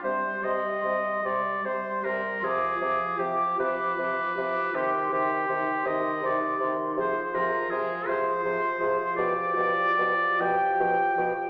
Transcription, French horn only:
X:1
M:6/8
L:1/8
Q:3/8=53
K:Cm
V:1 name="French horn" clef=bass
G, G, G, G, G, G, | F, F, F, F, F, F, | E, E, E, E, E, E, | F, F, F, F, F, F, |
F, F, F, F, F, F, |]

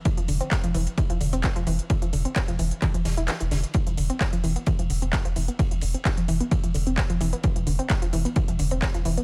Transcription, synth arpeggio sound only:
X:1
M:4/4
L:1/16
Q:1/4=130
K:C
V:1 name="Synth arpeggio sound" clef=bass
E, F, D, C z F, E, z E, F, D, C z F, E, z | E, F, D, C z F, E, z E, F, E, E E, E, D, z | E, F, D, C z F, E, B, E, F, D, C z F, E, B, | E, F, D, C z F, E, B, E, F, D, C z F, E, B, |
E, F, D, C z F, E, B, E, F, D, C z F, E, B, |]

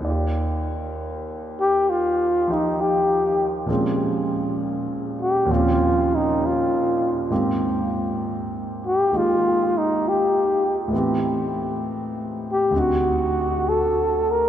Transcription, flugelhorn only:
X:1
M:4/4
L:1/16
Q:"Swing" 1/4=66
K:Eb
V:1 name="Flugelhorn"
z6 G2 F2 E2 G3 z | z6 G2 F2 E2 F3 z | z6 G2 F2 E2 G3 z | z6 G2 ^F4 =A2 B2 |]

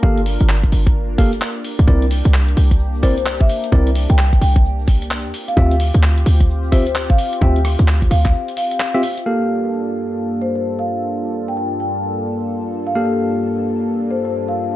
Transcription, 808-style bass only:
X:1
M:4/4
L:1/16
Q:"Swing 16ths" 1/4=130
K:Gm
V:1 name="808-style bass" clef=bass
G,,,3 G,,,3 G,,,6 z3 C,, | C,,3 C,,3 C,,6- C,, =E,, z2 | C,,3 C,,3 C,,6- C,, =E,, z2 | D,,3 D,,3 D,,6- D,, F,, z2 |
D,,3 D,,3 D,,2 z8 | z16 | z16 | z16 |]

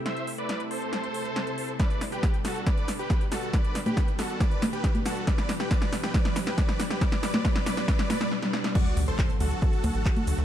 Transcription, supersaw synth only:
X:1
M:4/4
L:1/16
Q:1/4=138
K:G
V:1 name="Supersaw synth"
[ce]2 z [Bd]2 z [Ac]8- [Ac] z | [Bd]2 z [GB]2 z [FA]2 [Bd]2 z [GB]2 z [FA]2 | [Bd]2 z [GB]2 z [FA]2 [Bd]2 z [GB]2 z [FA]2 | [Bd]2 z [GB] [Bd]2 z [GB] [Bd]2 z [GB] [Bd]2 z [GB] |
[Bd]2 [Bd]2 [Bd]2 [Bd]2 [Bd]2 [Bd]2 z4 | [Fd]2 z [Ac]2 z [FA]8- [FA] z |]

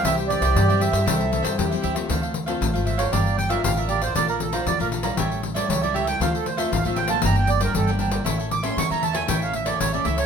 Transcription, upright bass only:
X:1
M:4/4
L:1/16
Q:1/4=117
K:Cmix
V:1 name="Upright bass" clef=bass
C,,3 C,, G,,3 G,, C,,3 G,, E,,2 D,,2 | [K:Dm] D,,4 A,,, ^G,,,3 =G,,,4 A,,,4 | B,,,4 F,, B,,,3 A,,,4 ^C,,4 | D,,4 A,,, A,,,3 G,,,4 G,,,4 |
A,,,4 E,, E,,3 A,,,4 A,,,2 ^C,,2 |]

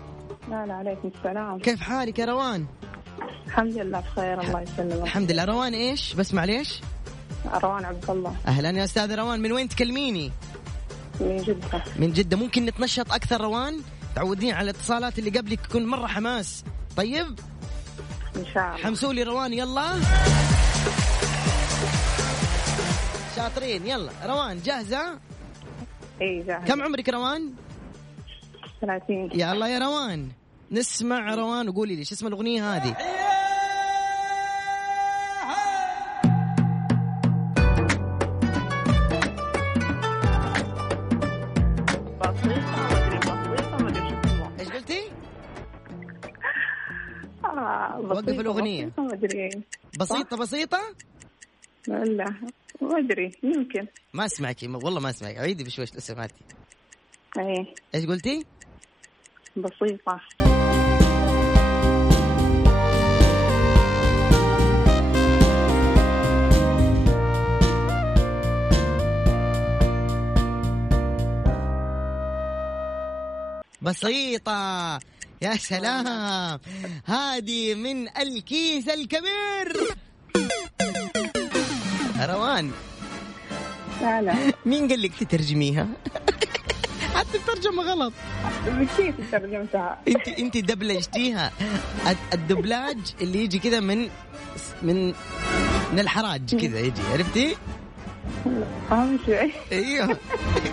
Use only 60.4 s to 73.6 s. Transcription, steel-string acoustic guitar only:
X:1
M:4/4
L:1/8
Q:1/4=109
K:Cm
V:1 name="Steel-string acoustic guitar"
[C,G,CEG] [CEG] [G,CEG] [CEG] [C,G,CEG] [CEG] [G,CEG] [CEG] | [G,,D,G,B,DG] [G,B,DG] [G,B,DG] [G,B,DG] [G,,D,G,B,DG] [G,B,DG] [G,B,DG] [G,B,DG] | [C,G,CEG] [CEG] [G,CEG] [CEG] [C,G,CEG] [CEG] [G,CEG] [CEG] | z8 |
z8 | z8 |]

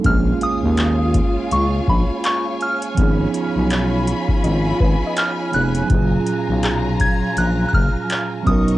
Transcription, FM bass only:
X:1
M:4/4
L:1/16
Q:"Swing 16ths" 1/4=82
K:Bbphr
V:1 name="FM bass" clef=bass
B,,,2 z E,,4 z D,,2 B,,, z4 z | A,,,2 z C,,4 z A,,,2 A,,, z3 F,,,2 | G,,,2 z C,,4 z B,,,2 G,,, z3 =B,,,2 |]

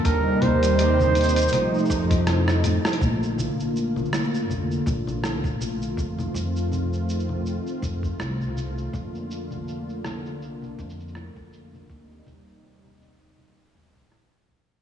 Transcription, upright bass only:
X:1
M:4/4
L:1/16
Q:"Swing 16ths" 1/4=81
K:Bb
V:1 name="Upright bass" clef=bass
E,, z E,,6 z2 F,,4- F,, z | B,,,8 F,,, z B,,,3 B,,,3 | F,, z F,,6- F,, z F,, z C,,4 | F,,8 C,, z F,,3 F,,3 |
E,, z E,,6- E,, z E,, z B,,,4 |]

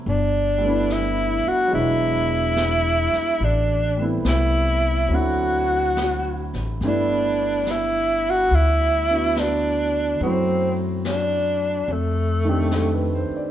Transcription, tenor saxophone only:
X:1
M:4/4
L:1/8
Q:"Swing" 1/4=71
K:G
V:1 name="Tenor saxophone"
D2 E F E4 | D z E2 F3 z | D2 E F E2 D2 | C z D2 A,3 z |]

